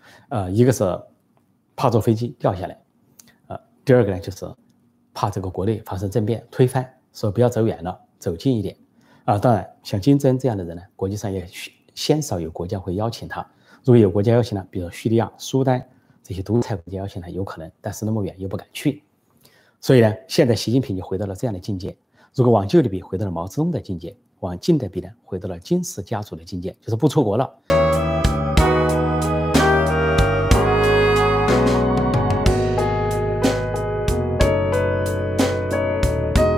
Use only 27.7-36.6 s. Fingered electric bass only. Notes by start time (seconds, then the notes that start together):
Already playing: D#2
28.25 D2
28.58 D#2
29.54 D#2
30.19 G1
30.52 G#1
31.48 B1
32.13 G1
32.46 G#1
34.08 F1
34.41 F#1
36.03 D#1
36.36 E1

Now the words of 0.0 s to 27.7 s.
呃，一个是怕坐飞机掉下来，呃，第二个呢就是怕这个国内发生政变推翻，说不要走远了，走近一点。啊，当然像金正恩这样的人呢，国际上也鲜少有国家会邀请他。如果有国家邀请呢，比如叙利亚、苏丹这些独裁国家邀请呢，有可能，但是那么远又不敢去。所以呢，现在习近平就回到了这样的境界。如果往旧的比，回到了毛泽东的境界；往近的比呢，回到了金氏家族的境界，就是不出国了，